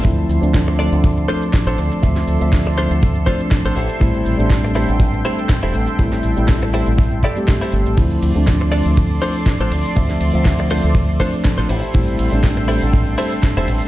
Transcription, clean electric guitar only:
X:1
M:4/4
L:1/16
Q:"Swing 16ths" 1/4=121
K:Dm
V:1 name="Clean electric guitar"
z6 [DFAd] z3 [DFAc] z2 [DFAc] z2 | z6 [DFAc] z3 [DFAc] z2 [DFAc] [EGAc]2- | [EGAc]4 z2 [EGAc] z3 [EGAc] z2 [EGAc] z2 | z6 [EGAc] z3 [EGAd] z2 [EGAc] z2 |
z6 [DFAd] z3 [DFAc] z2 [DFAc] z2 | z6 [DFAc] z3 [DFAc] z2 [DFAc] [EGAc]2- | [EGAc]4 z2 [EGAc] z3 [EGAc] z2 [EGAc] z2 |]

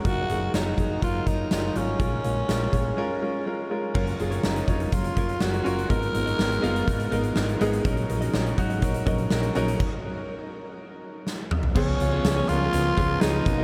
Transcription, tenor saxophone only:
X:1
M:4/4
L:1/8
Q:1/4=123
K:Ebm
V:1 name="Tenor saxophone"
G2 E2 F E E D- | D6 z2 | z2 E2 F2 G2 | B6 z2 |
z8 | z8 | D3 F3 E2 |]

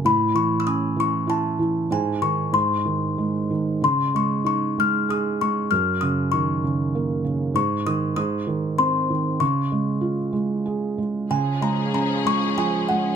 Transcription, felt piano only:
X:1
M:3/4
L:1/8
Q:1/4=96
K:Db
V:1 name="Felt piano" clef=bass
=A,, =E, ^C E, =E E, | A,, E, A,, E, A, E, | D, A, E A, A A, | G,, D, E, D, B, D, |
A,, E, A,, E, C E, | D, A, F A, A A, | D, A, D A, F, A, |]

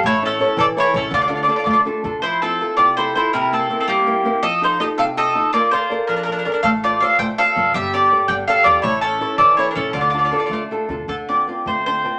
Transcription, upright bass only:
X:1
M:6/8
L:1/8
Q:3/8=109
K:Dm
V:1 name="Upright bass" clef=bass
A,,,3 A,,, z A,,, | D,,3 D,, z D,, | z6 | z6 |
z6 | z6 | A,,,3 A,,, z ^F,,, | G,,,3 G,,, z E,, |
A,,,3 A,,, z A,,, | D,,3 D,, z D,, | D,, z2 D,,3 |]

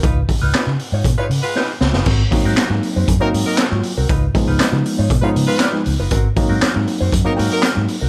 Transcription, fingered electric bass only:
X:1
M:4/4
L:1/16
Q:1/4=118
K:Abmix
V:1 name="Fingered electric bass" clef=bass
D,,2 z D,, z D, z A,, _C, z D, z3 D,, G,,, | A,,,2 z A,, z A,, z G,, G,, z A,, z2 A,, z C,, | D,,2 z D,, z D, z A,, _C, z D, z3 D,, G,,, | A,,,2 z A,, z A,, z G,, G,, z A,, z2 A,, z C,, |]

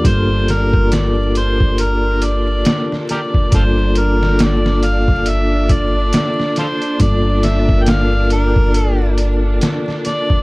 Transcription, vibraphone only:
X:1
M:4/4
L:1/16
Q:"Swing 16ths" 1/4=69
K:Gdor
V:1 name="Vibraphone"
[B,DFA]3 [B,DFB]12- [B,DFB] | [B,DFA]3 [B,DA]12- [B,DA] | [B,DFA]3 [B,DFB]12- [B,DFB] |]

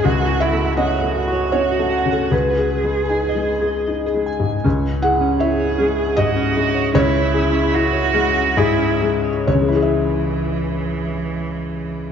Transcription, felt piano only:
X:1
M:3/4
L:1/16
Q:1/4=77
K:C#m
V:1 name="Felt piano"
z2 e2 d4 c3 A | B8- B2 z2 | z2 f2 e4 d4 | c8 G4 |
[C,,C,G,EGce]12 |]
V:2 name="Felt piano" clef=bass
(3C,,2 F2 A,2 (3C2 A,2 F2 (3C2 A,2 C,2 | (3C,,2 G2 G,2 (3D2 G,2 G2 (3D2 G,2 G,,2 | C,,2 G2 E2 G,2 G,,2 G,2 | C,,2 G2 E2 G,2 G,,2 G,2 |
z12 |]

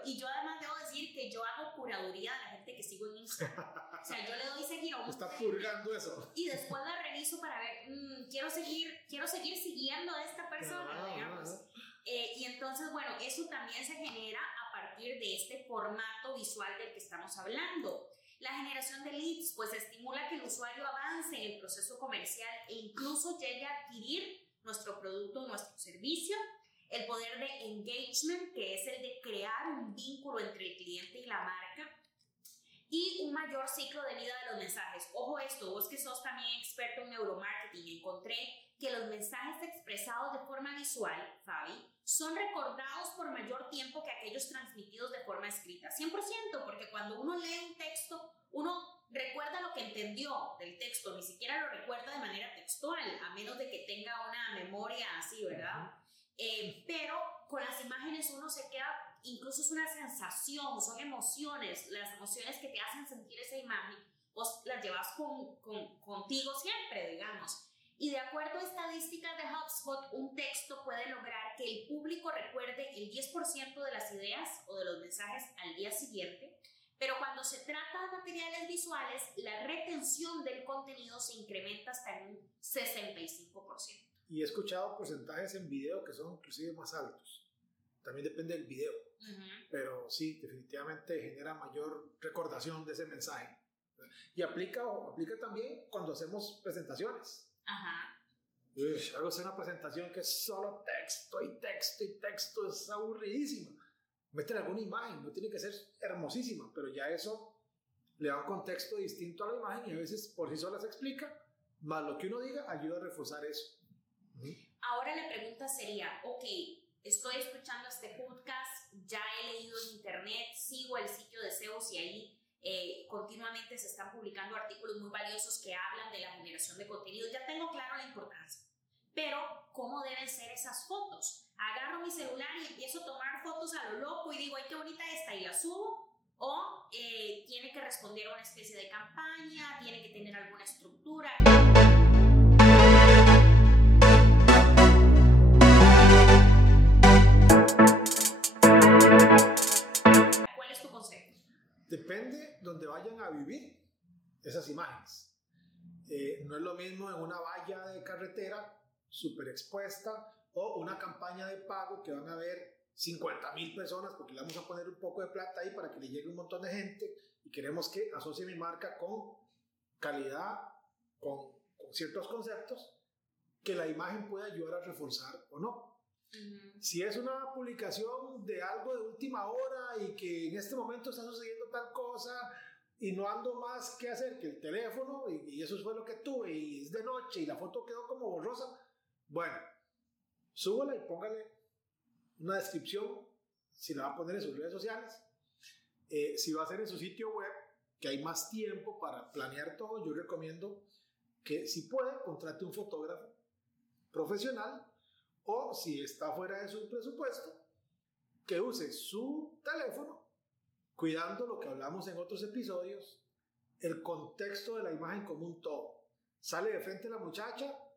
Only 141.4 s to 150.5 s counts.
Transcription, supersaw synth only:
X:1
M:4/4
L:1/16
Q:"Swing 16ths" 1/4=159
K:Bmix
V:1 name="Supersaw synth"
[A,ABcg] z2 [A,ABca] z8 [A,ABca]2 [A,ABcb]2- | [A,ABcb] [A,ABca] z [A,ABcg] z6 z [A,ABca] z4 | [B,Fcea] z2 [B,Fceb] z8 [B,Fceb]2 [=G,=GBfa]2- | [=G,=GBfa] [G,GBfb] z [G,GBfa] z6 z [G,GBfb] z4 |
[A,EBcg] z2 [A,EBca] z8 [A,EBca]2 [A,EBcb]2- | [A,EBcb] [A,EBca] z [A,EBcg] z6 z [A,EBca] z4 |]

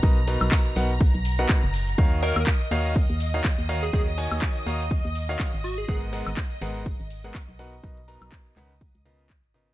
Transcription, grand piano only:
X:1
M:4/4
L:1/16
Q:"Swing 16ths" 1/4=123
K:Ebm
V:1 name="Grand piano"
[=B,,^D^A=B^d] z [B,,DAB^a]4 [B,,DAB^f] z4 [B,,DABf]2 z3 | [E,EGdf]2 [E,EGdf] z3 [E,EGdf]2 z3 [E,EGdf] z2 [E,EGdf] z | [E,EGde] z [E,EGda]4 [E,EGdf] z4 [E,EGdf]2 z3 | [A,,CABg]2 [A,,CABg] z3 [A,,CABg]2 z3 [A,,CABg] z2 [=B,,^D^A=B^f] z |
[=B,,^D^A=B^d] z [B,,DAB^a]4 [_D,^DAB^f] z3 [_D,C=F_Be]2 z2 [D,CFBe] z |]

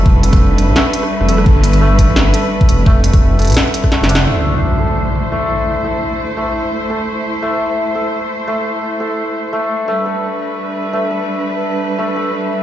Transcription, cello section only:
X:1
M:4/4
L:1/8
Q:"Swing 16ths" 1/4=171
K:Am
V:1 name="Cello section"
[G,DB]8- | [G,DB]8- | [G,DB]8 | [A,Ec]8- |
[A,Ec]8- | [A,Ec]8- | [A,Ec]8 | [G,DB]8- |
[G,DB]8 |]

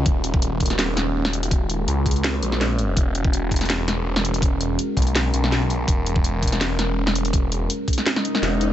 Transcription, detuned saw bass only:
X:1
M:4/4
L:1/8
Q:"Swing 16ths" 1/4=165
K:Fblyd
V:1 name="Detuned saw bass" clef=bass
E,,,6 E,,,2- | E,,,2 D,,3 B,,,3 | =E,,,6 E,,,2- | =E,,,2 z =B,,,2 B,,,3 |
=E,,,6 E,,,2- | =E,,,2 z4 E,,,2 |]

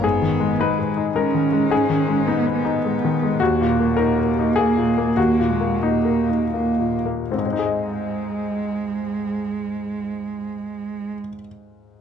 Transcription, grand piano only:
X:1
M:3/4
L:1/8
Q:1/4=95
K:D#phr
V:1 name="Grand piano"
G2 B2 A2 | G2 D3 z | F2 A2 G2 | F2 D3 z |
[G,,G,^B,DGd]6- | [G,,G,^B,DGd]6 |]
V:2 name="Grand piano" clef=bass
(3G,, D, G, (3D B D (3G, D, G, | (3G,, D, G,- (3G, B D (3G, D, G, | (3D,, A,, A, (3D A D (3A, A,, A, | (3D,, A,, A,- (3A, A D (3A, A,, A, |
z6 | z6 |]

